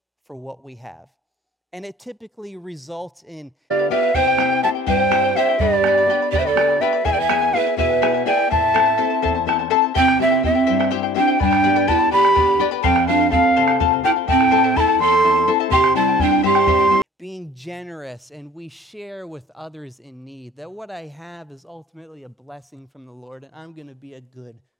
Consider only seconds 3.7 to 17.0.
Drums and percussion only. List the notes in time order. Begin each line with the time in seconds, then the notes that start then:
4.14 bombo low
4.38 bombo rim
4.87 bombo low
4.99 bombo rim
5.12 bombo rim
5.48 bombo rim
5.60 bombo low
5.84 bombo rim
6.34 bombo low
6.45 bombo rim
6.57 bombo rim
6.94 bombo rim
7.05 bombo low
7.29 bombo rim
7.79 bombo low
7.91 bombo rim
8.03 bombo rim
8.40 bombo rim
8.52 bombo rim, bombo low
8.76 bombo rim
9.25 bombo rim, bombo low
9.49 bombo rim
9.73 bombo rim
9.84 bombo rim
9.96 bombo rim, bombo low
10.08 bombo rim
10.44 bombo low
10.81 bombo rim
11.41 bombo rim, bombo low
11.53 bombo rim
11.89 bombo low
12.25 bombo rim
12.37 bombo low
12.84 bombo rim, bombo low
12.96 bombo rim
13.32 bombo low
13.68 bombo rim
13.80 bombo low
14.28 bombo low
14.41 bombo rim
14.77 bombo low
14.88 bombo rim
15.00 bombo rim
15.72 bombo rim, bombo low
15.84 bombo rim
16.19 bombo low
16.55 bombo rim
16.67 bombo low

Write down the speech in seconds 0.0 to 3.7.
for what we have. And it typically results in